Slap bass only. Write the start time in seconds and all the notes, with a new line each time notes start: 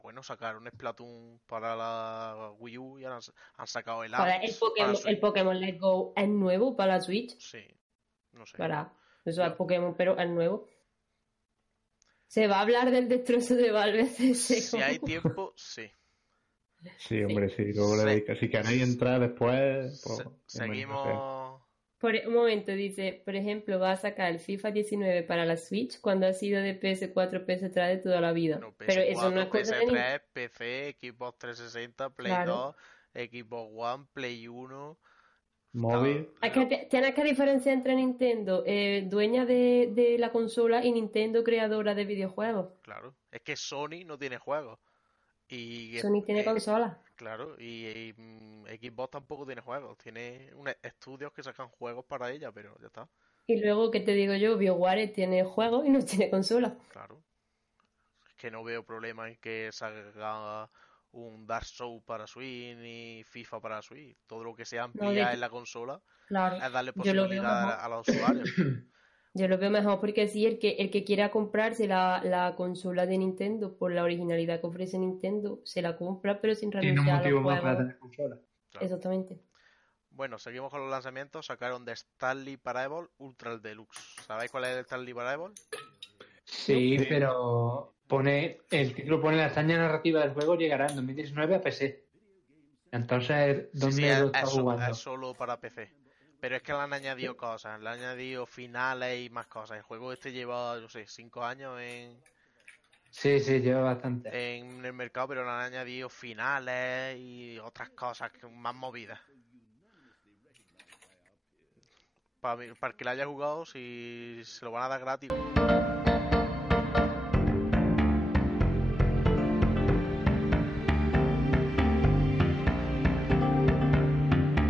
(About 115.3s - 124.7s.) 115.56 A#1
115.69 A#1
116.06 A#1
116.32 A#1
116.70 A#1
116.97 A#1
117.33 F1
117.47 F1
117.72 A1
117.98 D2
118.35 C2
118.60 F1
118.99 F1
119.25 F1
119.51 muted slap bass stroke
119.62 F1
119.88 F1
120.13 muted slap bass stroke
120.26 C2
120.52 A1
120.77 muted slap bass stroke
120.88 D2
121.14 A#1
121.53 A#1
121.78 D2
122.03 G1
122.40 F2
122.66 A#1
123.05 A#1
123.31 A#1
123.56 muted slap bass stroke
123.68 A#1
123.93 A#1
124.19 muted slap bass stroke
124.31 F2
124.57 D2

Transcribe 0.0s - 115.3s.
Bueno, sacaron Splatoon para la Wii U y ahora han, han sacado el Arms el Pokémon, el Let's Go es nuevo para la Switch. Sí, no sé. Para. Eso es Pokémon, pero es nuevo. Se va a hablar del destrozo de Valve. Si hay tiempo, sí. Sí, hombre, sí. Luego le dedica- Si queréis entrar después, pues, seguimos. Por un momento dice, por ejemplo, va a sacar el FIFA 19 para la Switch cuando ha sido de PS4, PS3 de toda la vida. No, Pero eso no es PS4, cosa de ni- PS3, PC, Xbox 360, Play Claro. 2, Xbox One, Play 1. Móvil. Es que te- tienes que diferenciar entre Nintendo, eh, dueña de, de la consola, y Nintendo, creadora de videojuegos. Claro. Es que Sony no tiene juegos. Y Sony tiene eh, consola. Claro, y, y, mm, Xbox tampoco tiene juegos, tiene un- estudios que sacan juegos para ella, pero ya está, Y luego, ¿qué te digo yo? BioWare tiene juegos y no tiene consola. claro. Es que no veo problema en que salga un Dark Souls para Switch ni FIFA para Switch. Todo lo que sea No, de ampliar en la consola Claro. es darle posibilidad a los usuarios. Yo lo veo mejor porque sí, el que, el que quiera comprarse la, la consola de Nintendo por la originalidad que ofrece Nintendo, se la compra, pero sin Tiene un renunciar motivo más para tener consola. Claro. Exactamente. Bueno, seguimos con los lanzamientos. Sacaron de Stanley Parable Ultra Deluxe. ¿Sabéis cuál es el Stanley Parable? Sí, pero pone el título pone la hazaña narrativa del juego llegará en 2019 a PC. Entonces, Sí, ¿dónde sí, lo es, está es jugando? es solo para PC. Pero es que le han añadido cosas, le han añadido finales y más cosas. El juego este lleva, no sé, 5 años en, Sí, sí, lleva bastante. en el mercado, pero le han añadido finales y otras cosas más movidas. Para, mí- para el que lo haya jugado, si se lo van a dar gratis,